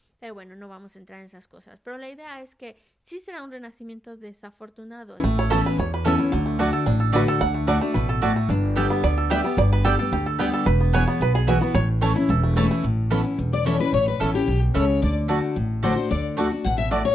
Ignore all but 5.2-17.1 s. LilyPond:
<<
  \new Staff \with { instrumentName = "Fiddle" } { \time 4/4 \key a \mixolydian \tempo 4 = 221 r1 | r1 | r1 | r1 |
r1 | r1 | r1 | r2 r8 d''8 cis''8 b'8 |
cis''8 b'8 a'8 g'4 r8 cis''4 | d''8 r2 r8 c''4 | d''8 r4. fis''8 e''8 d''8 cis''8 | }
  \new Staff \with { instrumentName = "Steel-string acoustic guitar" } { \time 4/4 \key a \mixolydian r1 | r1 | r1 | r1 |
r1 | r1 | r1 | r2 r8 d''8 cis''8 b'8 |
cis''8 b'8 a'8 g'4 r8 cis''4 | d''8 r2 r8 c''4 | d''8 r4. fis''8 e''8 d''8 cis''8 | }
  \new Staff \with { instrumentName = "Mandolin" } { \time 4/4 \key a \mixolydian r4 <cis' a' e'' b''>8 r4. <cis' a' e'' b''>8 r8 | r4 <a fis' d'' a''>8 r4. <a fis' d'' a''>8 r8 | r4 <a fis' d'' a''>8 r4. <a fis' d'' a''>8 r8 | r4 <b g' d'' g''>8 r4. <b g' d'' g''>8 r8 |
r4 <b g' d'' g''>8 r4. <b g' d'' g''>8 r8 | r4 <b e' b' gis''>8 r4. <b e' b' gis''>8 r8 | r4 <a e' cis'' a''>8 r4. <a e' cis'' a''>8 r8 | r4 <cis' a' e'' b''>8 r4. <cis' a' e'' b''>8 r8 |
r4 <cis' a' e'' b''>8 r4. <cis' a' e'' b''>8 r8 | r4 <a fis' d'' a''>8 r4. <a fis' d'' a''>8 r8 | r4 <a fis' d'' a''>8 r4. <a fis' d'' a''>8 r8 | }
  \new Staff \with { instrumentName = "Five-string banjo" } { \time 4/4 \key a \mixolydian << { r8 cis''8 a'8 b'8 cis''8 b'8 a'4~ | a'8 r2 r8 b'8 a'8 | fis''4 d''4 b'8 r4. | r2 d''4 e''4 |
d''8 b'8 a'4 g'8 r4. | b'4 cis''4 b'8 gis'8 fis'4 | cis''8 r2. r8 | r1 |
r1 | r1 | r1 | } \\ { a4. r2 cis'8 | fis8 a8 fis'8 a'8 d'8 a'4. | r8 a4 a4 a'8 fis'8 a8 | d'4 a'8 b4 a'4 b8~ |
b4 r8 a'4 a'8 b8 a'8 | r8 b4 b4. r8 b8 | r4 cis'8 e'8 a'8 a8 e'8 a8 | r1 |
r1 | r1 | r1 | } >> }
  \new Staff \with { instrumentName = "Steel-string acoustic guitar" } { \time 4/4 \key a \mixolydian << { r4 <e b cis' e'>4 r4 <e b cis' e'>8 <cis' e'>8 | r4 <d a d' fis'>4 r4 <d a d' fis'>4 | r4 <d a d' fis'>8 <d' fis'>8 r2 | r4 <d g b g'>4 r4 <d g b g'>8 <b g'>8 |
r4 <d g b g'>8 <b g'>8 r4 <d g b g'>4 | r4 <e gis b e'>4 r4 <e gis b e'>8 <b e'>8 | r4 <e a cis' e'>8 <cis' e'>8 r4 <e a cis' e'>4 | r4 <e b cis' e'>8 <cis' e'>8 r4 <e b cis' e'>8 <cis' e'>8 |
r4 <e b cis' e'>8 <cis' e'>8 r2 | r4 <d a d' fis'>4 r4 <d a d' fis'>8 <d' fis'>8 | r4 <d a d' fis'>8 <d' fis'>8 r2 | } \\ { a,2 e,2 | d2 a,2 | r2 b,4 a,4 | g,2 d2 |
g,2 d2 | e,2 b,2 | a,2 e,2 | a,2 e,2 |
a,2 b,4 cis4 | d2 a,2 | d2 b,4 a,4 | } >> }
  \new Staff \with { instrumentName = "Upright bass" } { \clef bass \time 4/4 \key a \mixolydian a,,2 e,2 | d,2 a,,2 | d,2 a,,2 | g,,2 d,2 |
g,,2 d,2 | e,,2 b,,2 | a,,2 e,,2 | a,,2 e,,2 |
a,,4 a,,4 b,,4 cis,4 | d,2 a,,2 | d,2 a,,2 | }
>>